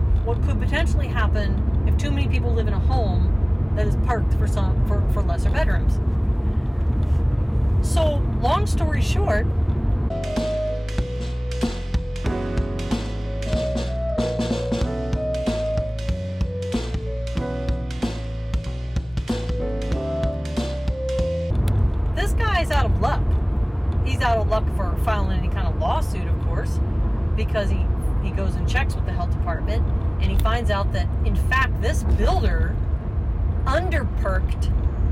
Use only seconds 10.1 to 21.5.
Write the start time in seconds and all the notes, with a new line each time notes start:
Already playing: F#1 E3 G#3 B3 C#4 F#4 E5
10.23 D#5, ride
10.36 G#1, snare, hi-hat pedal, ride
10.69 B4
10.88 ride
10.98 B1, kick, ride
11.19 snare
11.51 ride
11.61 F1, snare, hi-hat pedal, ride
11.94 kick
12.16 ride
12.24 F#1 E3 G#3 B3, kick, ride
12.29 C#4 F#4
12.58 kick
12.79 ride
12.91 G#1, snare, hi-hat pedal, ride
13.26 C#5
13.42 ride
13.47 D#5
13.53 B1 C#5, kick, snare
13.75 snare
13.88 E5
14.09 D#5
14.16 A#1 A#4, snare
14.22 B4
14.39 B4, snare
14.50 C#5, snare
14.72 snare
14.79 B1 E3 B3, kick, ride
14.84 C#4 A4 E5
15.13 D#5, kick
15.34 ride
15.46 A1, snare, hi-hat pedal, ride
15.78 C#5, kick
15.98 ride
16.09 F#2, kick, ride
16.41 B4, kick
16.62 ride
16.72 A#1 A4, snare, hi-hat pedal, ride
16.94 kick
17.06 C#5
17.27 ride
17.35 B1 E3 B3, kick, ride
17.39 C#4 B4
17.69 kick
17.90 ride
18.02 A1, snare, hi-hat pedal, ride
18.54 kick, ride
18.64 B1, ride
18.96 kick
19.17 kick, ride
19.28 A1 B4, snare, hi-hat pedal, ride
19.49 kick
19.58 G#1 E3 B3 C#4 A4 C#5
19.81 ride
19.89 D2 E3 C4, kick, ride
19.93 D4 G4 E5
20.23 D5, kick
20.45 ride
20.56 C2, snare, hi-hat pedal, ride
20.88 C5, kick
21.09 ride
21.19 E2, kick, ride